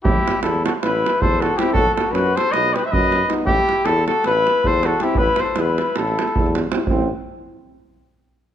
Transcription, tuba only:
\new Staff \with { instrumentName = "Tuba" } { \clef bass \time 9/8 \tempo 4. = 105 a,,8 r8 e,4 a,,4 e,4. | b,,8 r8 fis,4 b,,4 fis,4. | a,,8 r8 e,4 a,,4 e,4. | a,,8 r8 e,4 a,,4 e,4. |
a,,8 r1 | }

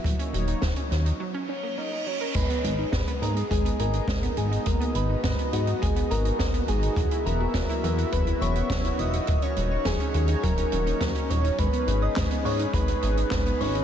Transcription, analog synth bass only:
\new Staff \with { instrumentName = "Analog synth bass" } { \clef bass \time 4/4 \key gis \minor \tempo 4 = 104 dis,,8 dis,,8 dis,,8 dis,8 r2 | gis,,8 gis,,8 gis,,8 gis,8 gis,,8 gis,,8 gis,,8 gis,,8 | gis,,8 gis,,8 gis,,8 gis,8 gis,,8 gis,,8 gis,,8 gis,,8 | e,,8 e,,8 e,,8 e,8 e,,8 e,,8 e,,8 e,,8 |
dis,,8 dis,,8 dis,,8 dis,8 dis,,8 dis,,8 dis,8 dis,,8 | gis,,8 gis,,8 gis,,8 gis,8 gis,,8 gis,,8 gis,,8 gis,,8 | }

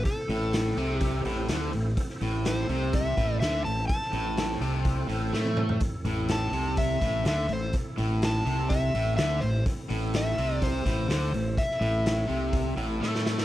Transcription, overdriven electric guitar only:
\new Staff \with { instrumentName = "Overdriven electric guitar" } { \clef bass \time 4/4 \key a \minor \tempo 4 = 125 r8 a,4 c4 a,8 d8 a,8 | r8 a,4 c4 a,8 d8 a,8 | r8 a,4 c4 a,8 a4 | r8 a,4 c4 a,8 d8 a,8 |
r8 a,4 c4 a,8 d8 a,8 | r8 a,4 c4 a,8 d8 a,8 | r8 a,4 c4 a,8 a4 | }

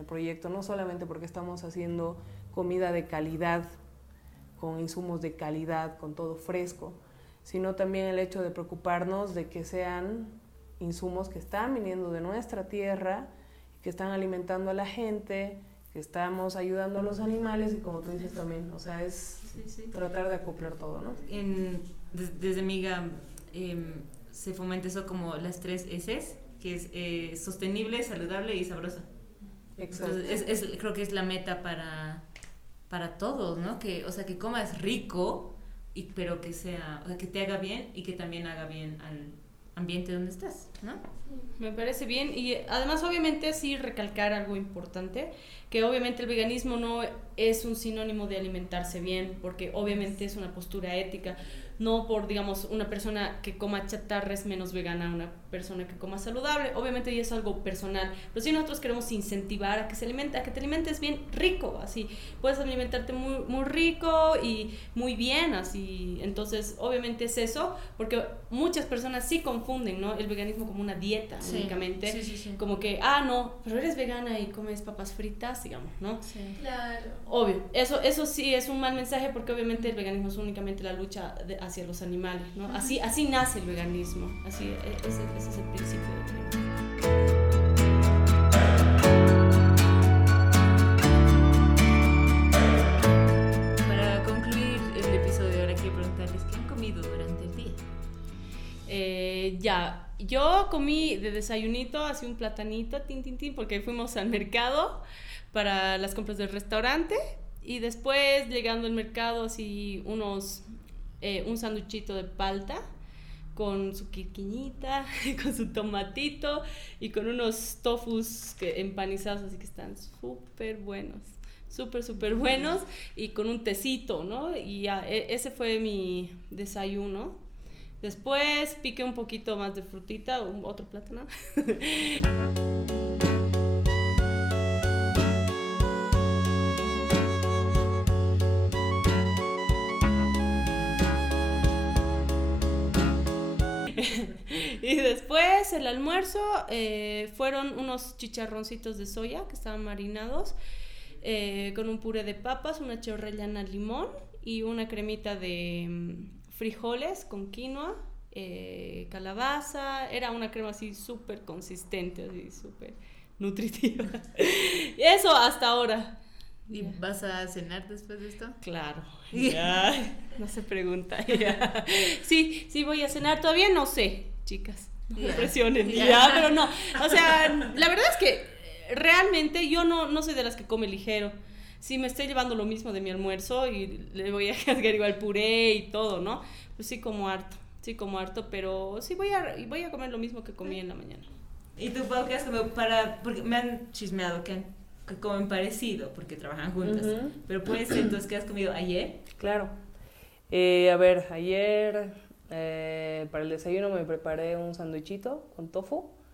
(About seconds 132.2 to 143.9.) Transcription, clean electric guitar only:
\new Staff \with { instrumentName = "Clean electric guitar" } { \clef bass \time 12/8 \key fis \dorian \tempo 4. = 62 <fis, fis a cis'>8 r4 <fis, fis a cis'>8 r2 r8 <fis, fis a cis'>8 r4 | r4. <fis, fis a cis'>8 r2 r8 <fis, fis a cis'>8 r4 | <cis e gis cis'>8 r4 <cis e gis cis'>8 r2 r8 <cis e gis cis'>8 r4 | }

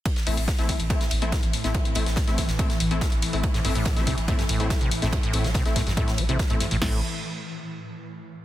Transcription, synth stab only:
\new Staff \with { instrumentName = "Synth stab" } { \time 4/4 \key a \minor \tempo 4 = 142 r8 <a c' e'>16 r8 <a c' e'>16 r8 <a c' e'>16 r8 <a c' e'>16 r8. <a c' e'>16~ | <a c' e'>8 <a c' e'>16 r8 <a c' e'>16 r8 <a c' e'>16 r8 <a c' e'>16 r8. <a c' e'>16~ | <a c' e'>8 <a c' e'>16 r8 <a c' e'>16 r8 <a c' e'>16 r8 <a c' e'>16 r8. <a c' e'>16~ | <a c' e'>8 <a c' e'>16 r8 <a c' e'>16 r8 <a c' e'>16 r8 <a c' e'>16 r16 <a c' e'>16 r8 |
<a c' e'>8 r2. r8 | }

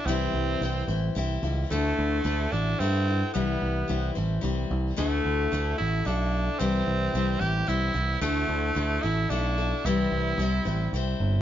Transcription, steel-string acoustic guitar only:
\new Staff \with { instrumentName = "Steel-string acoustic guitar" } { \time 3/4 \key c \lydian \tempo 4 = 110 <c e g c' e' c''>4 <g c' e' c''>8 <g c' e' c''>8 <g c' e' c''>8 <g c' e' c''>8 | <d a e' fis' a'>4 <a e' fis' a'>8 <e' fis' a'>8 <a e' fis' a'>8 <e' fis' a'>8 | <c e g e'>4 <g c' e' c''>8 <g c' e' c''>8 <g c' e' c''>4 | <d a e' fis' a'>4 <a e' fis' a'>4 <a e' fis' a'>4 |
<c e g c' e' c''>4 <g c' e' c''>8 <g c' e' c''>8 <g c' e' c''>8 <g c' c''>8 | <d a e' fis' a'>4 <a e' fis' a'>8 <e' fis' a'>8 <a e' fis' a'>8 <e' fis' a'>8 | <c e g c' e' c''>4 <g c' e' c''>8 <g c' e' c''>8 <g c' e' c''>4 | }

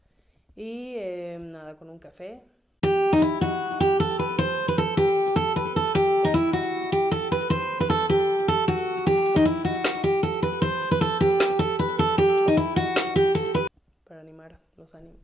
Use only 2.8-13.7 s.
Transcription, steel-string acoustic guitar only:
\new Staff \with { instrumentName = "Steel-string acoustic guitar" } { \time 4/4 \key g \major \tempo 4 = 154 g'8. dis'16 e'8 fis'4 g'8 a'8 b'8 | c''8. b'16 a'8 g'4 a'8 b'8 a'8 | g'8. dis'16 e'8 fis'4 g'8 a'8 b'8 | c''8. b'16 a'8 g'4 a'8 fis'4 |
g'8. dis'16 e'8 fis'4 g'8 a'8 b'8 | c''8. b'16 a'8 g'4 a'8 b'8 a'8 | g'8. dis'16 e'8 fis'4 g'8 a'8 b'8 | }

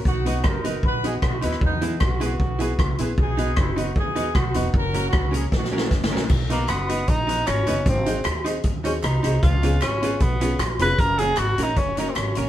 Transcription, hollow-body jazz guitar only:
\new Staff \with { instrumentName = "Hollow-body jazz guitar" } { \time 4/4 \key b \major \tempo 4 = 154 r8 <dis' fis' b'>8 r8 <dis' fis' b'>8 r8 <dis' fis' b'>8 r8 <dis' fis' b'>8 | r8 <e' gis' b'>8 r8 <e' gis' b'>8 r8 <e' gis' b'>8 r8 <e' gis' b'>8 | r8 <dis' fis' b'>8 r8 <dis' fis' b'>8 r8 <dis' fis' b'>8 r8 <dis' fis' b'>8 | r8 <cis' fis' ais'>8 r8 <cis' fis' ais'>8 r8 <cis' fis' ais'>8 r8 <cis' fis' ais'>8 |
r8 <dis' fis' b'>8 r8 <dis' fis' b'>8 r8 <dis' fis' b'>8 r8 <dis' fis' b'>8 | r8 <dis' fis' bis'>8 r8 <dis' fis' bis'>8 r8 <dis' fis' bis'>8 r8 <dis' fis' bis'>8 | r8 <cis' eis' b'>8 r8 <cis' eis' b'>8 r8 <cis' eis' b'>8 r8 <cis' eis' b'>8 | r8 <cis' fis' ais'>8 r8 <cis' fis' ais'>8 r8 <cis' fis' ais'>8 r8 <cis' fis' ais'>8 | }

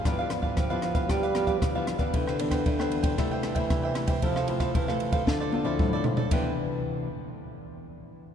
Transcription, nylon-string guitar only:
\new Staff \with { instrumentName = "Nylon-string guitar" } { \time 4/4 \key c \major \tempo 4 = 115 << { <f b e'>8 <f b e'>8 r16 <f b e'>8 <f b e'>8. <f b e'>8 r16 <f b e'>8 <e b d'>16~ | <e b d'>8 <e b d'>8 r16 <e b d'>8. <g a e'>8. <g a e'>8. <g a e'>16 r16 | <f a e'>16 r16 <f a e'>8 r16 <a e'>8. <f c' e'>8 r16 <f c' e'>8. <f c' e'>16 r16 | <c e b d'>8 r2. r8 | } \\ { g,4 d4 g,4 d4 | c4 g,4 c4 c4 | c4 c4 d4 a,4 | r1 | } >> }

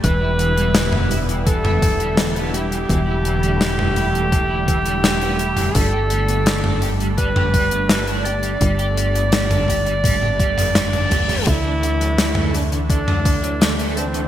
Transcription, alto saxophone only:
\new Staff \with { instrumentName = "Alto saxophone" } { \time 4/4 \key g \major \tempo 4 = 84 b'2 a'4. g'8~ | g'1 | a'2 b'4. d''8~ | d''1 |
e'2 d'4. c'8 | }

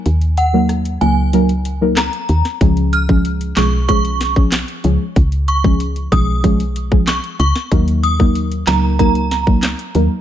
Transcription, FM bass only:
\new Staff \with { instrumentName = "FM bass" } { \clef bass \time 4/4 \key ees \minor \tempo 4 = 94 ees,4. des,4.~ des,16 r16 ees,16 r16 | des,4. ces,4.~ ces,16 r16 des,16 r16 | des,4. ces,4.~ ces,16 r16 des,16 r16 | ees,4. des,4.~ des,16 r16 ees,16 r16 | }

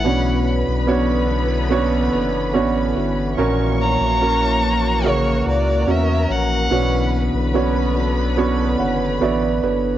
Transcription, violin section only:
\new Staff \with { instrumentName = "Violin section" } { \time 4/4 \key b \minor \tempo 4 = 72 <b' b''>1 | <cis'' cis'''>2~ <cis'' cis'''>8 <ais' ais''>4. | <b' b''>1 | }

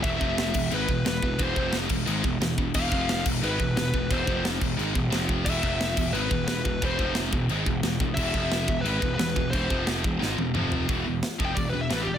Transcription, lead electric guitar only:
\new Staff \with { instrumentName = "Lead electric guitar" } { \time 4/4 \tempo 4 = 177 e''2 b'4 b'4 | c''4 r2. | f''4. r8 b'4 b'4 | c''4 r2. |
e''2 b'4 b'4 | c''4 r2. | e''2 b'4 b'4 | c''4 r2. |
r4 \tuplet 3/2 { r4 g''8 d''8 b'8 e''8 b'8 g'8 d''8 } | }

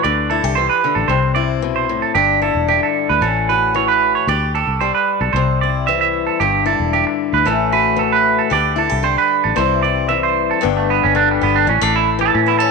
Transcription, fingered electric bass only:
\new Staff \with { instrumentName = "Fingered electric bass" } { \clef bass \time 4/4 \key g \major \tempo 4 = 113 d,8. c,8 r8 a,,16 c,2 | g,,8. e,,8 r8 d,16 a,,2 | d,8. c,8 r8 b,,16 c,2 | g,,8. e,,8 r8 d,16 a,,2 |
d,8. c,8 r8 a,,16 c,2 | g,,8. g,,8. g,,8 a,,16 a,,4 a,8. | }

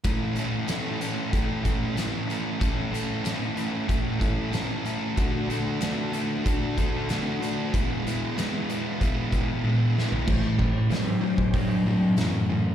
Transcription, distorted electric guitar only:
\new Staff \with { instrumentName = "Distorted electric guitar" } { \time 4/4 \key a \major \tempo 4 = 94 <a, e a cis' e' a'>8 <a, e a cis' e' a'>8 <a, e a cis' e' a'>8 <a, e a cis' e' a'>8 <a, e a cis' e' a'>8 <a, e a cis' e' a'>8 <a, e a cis' e' a'>8 <a, e a cis' e' a'>8 | <a, e a cis' e' a'>8 <a, e a cis' e' a'>8 <a, e a cis' e' a'>8 <a, e a cis' e' a'>8 <a, e a cis' e' a'>8 <a, e a cis' e' a'>8 <a, e a cis' e' a'>8 <a, e a cis' e' a'>8 | <d a d' fis' a'>8 <d a d' fis' a'>8 <d a d' fis' a'>8 <d a d' fis' a'>8 <d a d' fis' a'>8 <d a d' fis' a'>8 <d a d' fis' a'>8 <d a d' fis' a'>8 | <e gis b e'>8 <e gis b e'>8 <e gis b e'>8 <e gis b e'>8 <e gis b e'>8 <e gis b e'>8 <e gis b e'>8 <e gis b e'>8 |
<a, e>8 <a, e>8 <a, fis>8 <a, fis>8 <a, fis>8 <a, fis>8 <a, e>8 <a, e>8 | }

